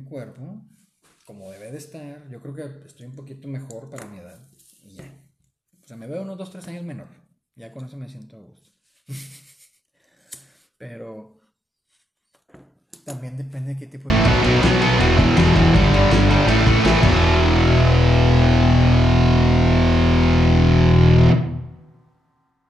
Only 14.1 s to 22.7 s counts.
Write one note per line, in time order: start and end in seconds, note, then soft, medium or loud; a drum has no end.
14.10 14.25 A2 medium
14.10 14.25 E3 medium
14.10 14.26 A3 medium
14.25 14.38 B1 medium
14.25 14.42 B2 loud
14.25 14.42 F#3 loud
14.25 14.43 B3 loud
14.25 kick loud
14.25 ride medium
14.43 14.56 B1 medium
14.43 14.60 B2 medium
14.43 14.61 F#3 medium
14.43 14.62 B3 medium
14.43 ride medium
14.62 14.86 B1 medium
14.62 14.80 B2 medium
14.62 14.81 F#3 loud
14.62 14.82 B3 medium
14.62 snare loud
14.62 ride medium
14.81 14.98 B2 medium
14.81 14.99 F#3 medium
14.81 15.00 B3 loud
14.81 ride medium
14.99 15.23 E1 medium
14.99 15.16 E2 medium
14.99 15.17 B2 medium
14.99 15.18 E3 loud
14.99 ride medium
15.18 15.36 E2 medium
15.18 15.36 B2 medium
15.18 15.37 E3 medium
15.18 kick medium
15.18 ride medium
15.37 15.49 E1 medium
15.37 15.54 E2 medium
15.37 15.55 B2 medium
15.37 15.55 E3 medium
15.37 snare loud
15.37 ride medium
15.55 15.67 E1 loud
15.55 15.72 E2 medium
15.55 15.73 B2 medium
15.55 15.73 E3 medium
15.55 kick medium
15.55 ride medium
15.75 15.86 G1 medium
15.75 15.93 G2 loud
15.75 15.94 D3 loud
15.75 15.93 G3 loud
15.75 kick loud
15.75 ride medium
15.90 16.03 G1 medium
15.90 16.11 G2 medium
15.90 ride medium
15.95 16.12 D3 medium
15.95 16.12 G3 loud
16.11 16.35 G1 medium
16.11 16.28 G2 medium
16.11 16.30 D3 medium
16.11 16.30 G3 medium
16.11 snare loud
16.11 ride medium
16.30 16.47 G2 medium
16.30 16.46 D3 medium
16.30 16.47 G3 loud
16.30 ride medium
16.46 16.71 A1 medium
16.46 16.65 A2 medium
16.46 16.66 E3 medium
16.46 16.66 A3 loud
16.46 ride medium
16.66 16.83 A2 medium
16.66 16.83 E3 medium
16.66 16.84 A3 medium
16.66 kick medium
16.66 ride medium
16.84 16.96 A1 medium
16.84 17.02 A2 medium
16.84 17.03 E3 loud
16.84 17.03 A3 medium
16.84 snare medium
16.84 ride medium
17.01 21.26 E1 medium
17.01 21.27 E2 medium
17.01 21.29 B2 loud
17.01 kick loud
17.01 crash medium
17.05 21.32 E3 medium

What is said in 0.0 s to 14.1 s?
cuerpo, como debe de estar. Yo creo que estoy un poquito mejor para mi edad. Y ya. O sea, me veo unos 2, 3 años menor. Ya con eso me siento a gusto. Pero también depende de qué tipo